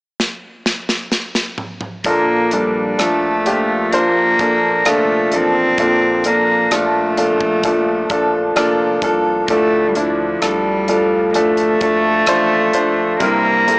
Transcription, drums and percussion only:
0.20 snare medium
0.66 snare medium
0.89 snare medium
1.12 snare medium
1.35 snare medium
1.58 mid tom medium
1.81 mid tom medium
2.04 kick medium
2.04 closed hi-hat medium
2.51 closed hi-hat medium
2.99 cross-stick medium
2.99 closed hi-hat medium
3.46 closed hi-hat medium
3.93 closed hi-hat medium
4.39 kick medium
4.39 closed hi-hat medium
4.85 cross-stick loud
4.85 closed hi-hat medium
5.32 closed hi-hat medium
5.78 kick medium
5.78 closed hi-hat medium
6.24 closed hi-hat medium
6.71 cross-stick loud
6.71 closed hi-hat medium
7.17 closed hi-hat medium
7.41 kick medium
7.63 kick medium
7.63 closed hi-hat medium
8.10 kick medium
8.10 closed hi-hat medium
8.56 cross-stick loud
8.56 closed hi-hat medium
9.02 kick medium
9.02 closed hi-hat medium
9.48 kick medium
9.48 closed hi-hat medium
9.95 closed hi-hat medium
10.42 cross-stick medium
10.42 closed hi-hat medium
10.88 closed hi-hat medium
11.34 closed hi-hat medium
11.57 closed hi-hat medium
11.81 kick medium
11.81 closed hi-hat medium
12.26 cross-stick loud
12.26 closed hi-hat medium
12.73 closed hi-hat medium
13.20 kick medium
13.20 closed hi-hat medium
13.68 closed hi-hat medium

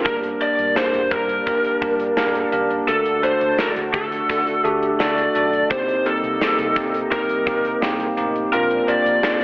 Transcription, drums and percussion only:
0.06 kick medium
0.06 closed hi-hat medium
0.23 closed hi-hat soft
0.41 closed hi-hat medium
0.59 closed hi-hat medium
0.76 snare medium
0.94 closed hi-hat soft
1.11 kick medium
1.11 closed hi-hat medium
1.29 closed hi-hat soft
1.47 kick medium
1.47 closed hi-hat medium
1.64 closed hi-hat soft
1.82 kick medium
1.82 closed hi-hat medium
2.00 closed hi-hat medium
2.17 snare loud
2.35 closed hi-hat soft
2.52 closed hi-hat medium
2.70 closed hi-hat soft
2.88 closed hi-hat medium
3.06 closed hi-hat soft
3.23 closed hi-hat medium
3.41 closed hi-hat medium
3.59 snare medium
3.76 closed hi-hat medium
3.94 kick medium
3.94 closed hi-hat medium
4.12 closed hi-hat soft
4.29 kick medium
4.29 closed hi-hat medium
4.47 closed hi-hat soft
4.65 closed hi-hat medium
4.83 closed hi-hat medium
5.00 snare loud
5.18 closed hi-hat soft
5.35 closed hi-hat medium
5.53 closed hi-hat soft
5.71 kick loud
5.71 closed hi-hat medium
5.88 closed hi-hat soft
6.06 closed hi-hat medium
6.24 closed hi-hat soft
6.41 snare loud
6.59 closed hi-hat medium
6.76 kick medium
6.76 closed hi-hat medium
6.94 closed hi-hat soft
7.12 kick medium
7.12 closed hi-hat medium
7.29 closed hi-hat soft
7.47 kick medium
7.47 closed hi-hat medium
7.65 closed hi-hat soft
7.82 snare loud
8.00 closed hi-hat medium
8.17 closed hi-hat medium
8.36 closed hi-hat soft
8.53 closed hi-hat medium
8.71 closed hi-hat soft
8.88 closed hi-hat medium
9.06 closed hi-hat soft
9.23 snare loud

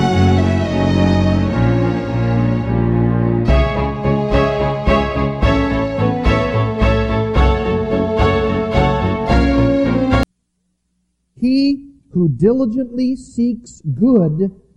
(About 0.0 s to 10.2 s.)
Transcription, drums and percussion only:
3.48 taiko medium
4.32 taiko medium
4.87 taiko medium
5.43 taiko medium
6.26 taiko medium
6.81 taiko medium
7.36 taiko medium
8.19 taiko medium
8.74 taiko medium
9.30 taiko medium
10.12 taiko medium

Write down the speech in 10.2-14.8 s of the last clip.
He who diligently seeks good